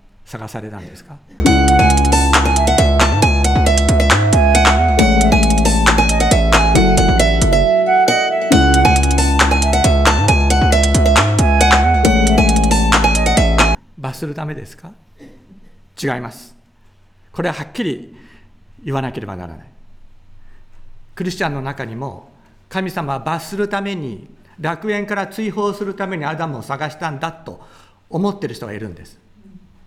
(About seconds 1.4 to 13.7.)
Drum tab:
HH |x-----x-----x-x-x-o-----x-----x--x--x-----------|x-----x-----x--x--x-----x-----x-----x-----------|x-----x-----x-x-x-o-----x-----x--x--x-----------|x-----x-----x-----x-----------------------------|
CP |------------------------x-----------------x-----|------------------------x--------------x--------|------------------------x-----------------x-----|------------------------------------------------|

HH |x-----x-----x-x-x-o-----x-----x--x--x-----------|x-----x-----x--x--x-----x-----x-----x-----------|x-----x-----x-x-x-o-----x-----x--x--x-----------|
CP |------------------------x-----------------x-----|------------------------x--------------x--------|------------------------x-----------------x-----|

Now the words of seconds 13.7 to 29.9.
罰するためですか。違います。これははっきり言わなければならない。クリスチャンの中にも神様は罰するために楽園から追放するためにアダムを探したんだと思ってる人がいるんです。